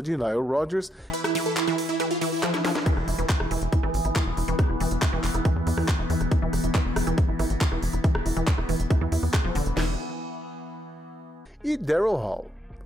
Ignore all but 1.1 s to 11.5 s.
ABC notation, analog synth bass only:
X:1
M:4/4
L:1/16
Q:1/4=139
K:none
V:1 name="Analog synth bass" clef=bass
z16 | z E,,, E,,, E,,, z E,,, E,,, E,,, z ^G,,, G,,, G,,, z E,,, E,,, E,,, | z E,,, E,,, E,,, z E,,, E,,, E,,, z E,, E,, E,, z E,,, E,, E,,, | z E,,, E,,, E,,, z E,,, E,,, E,,, z ^G,,, G,,, G,,, z E,,, E,,, E,,, |
z E,,, E,,, E,,, z E,,, E,,, E,,, z E,, E,, E,, z E,,, E,,, E,,, | E,,,2 z12 z2 |]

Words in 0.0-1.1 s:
de Nile Rodgers